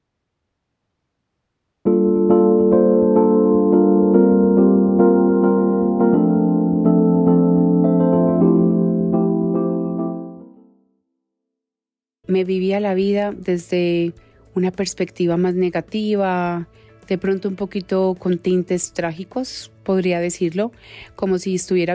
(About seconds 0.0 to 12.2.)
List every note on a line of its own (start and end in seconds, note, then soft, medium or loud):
1.85 2.14 G3 medium
1.85 2.14 A#3 medium
1.85 2.14 D4 medium
1.85 2.14 F4 medium
1.85 2.14 A4 medium
2.29 2.57 G3 medium
2.29 2.57 A#3 medium
2.29 2.58 D4 medium
2.29 2.58 F4 medium
2.29 2.58 A4 medium
2.71 2.99 G3 medium
2.71 2.99 A#3 medium
2.71 3.00 D4 medium
2.71 3.00 F4 medium
2.71 3.00 C5 medium
3.15 3.52 G3 medium
3.15 3.52 A#3 medium
3.15 3.52 D4 medium
3.15 3.52 F4 medium
3.15 3.52 A4 medium
3.72 4.00 G3 medium
3.72 4.00 A#3 medium
3.72 4.00 D4 medium
3.72 4.00 F4 medium
3.72 4.00 A#4 medium
4.13 4.41 G3 medium
4.13 4.42 A#3 medium
4.13 4.42 C4 medium
4.13 4.42 F4 medium
4.13 4.42 A#4 medium
4.57 4.85 G3 medium
4.57 4.85 A#3 medium
4.57 4.85 C4 medium
4.57 4.86 F4 medium
4.57 4.86 G4 medium
4.99 5.27 G3 medium
4.99 5.27 A#3 medium
4.99 5.27 C4 medium
4.99 5.27 F4 medium
4.99 5.27 A#4 medium
5.43 5.79 G3 medium
5.43 5.79 A#3 medium
5.43 5.79 C4 medium
5.43 5.80 F4 medium
5.43 5.80 A#4 medium
6.00 6.13 G3 medium
6.00 6.13 A#3 medium
6.00 6.12 C4 medium
6.00 6.13 F4 medium
6.00 6.14 A#4 medium
6.13 6.70 F3 medium
6.13 6.70 A3 medium
6.13 6.70 C4 medium
6.13 6.70 D4 medium
6.13 6.70 A4 medium
6.85 7.13 F3 medium
6.85 7.13 A3 medium
6.85 7.13 C4 medium
6.85 7.13 D4 medium
6.85 7.13 A4 medium
7.26 7.54 F3 medium
7.26 7.55 A3 medium
7.26 7.55 C4 medium
7.26 7.55 D4 medium
7.26 7.55 A4 medium
7.84 7.99 C5 medium
7.84 7.99 E5 medium
8.00 8.11 A4 medium
8.00 8.12 C5 medium
8.12 8.26 F4 medium
8.12 8.27 A4 medium
8.27 8.55 D4 soft
8.27 8.55 F4 medium
8.40 8.98 F3 medium
8.40 8.98 A3 medium
8.40 8.98 C4 medium
8.40 8.98 E4 medium
8.40 8.98 G4 medium
9.12 9.41 F3 medium
9.12 9.41 A3 medium
9.12 9.41 C4 medium
9.12 9.41 E4 medium
9.12 9.41 G4 medium
9.54 9.82 F3 medium
9.54 9.83 A3 medium
9.54 9.83 C4 medium
9.54 9.83 E4 medium
9.54 9.83 G4 medium
9.98 10.35 F3 medium
9.98 10.35 A3 medium
9.98 10.35 C4 medium
9.98 10.35 E4 medium
9.98 10.35 G4 medium
10.40 10.52 G3 medium
10.40 10.52 A#3 medium
10.40 10.53 C4 medium
10.40 10.53 E4 medium
10.40 10.53 A#4 medium
10.55 10.83 G3 medium
10.55 10.84 A#3 medium
10.55 10.84 C4 medium
10.55 10.84 E4 medium
10.55 10.84 A4 medium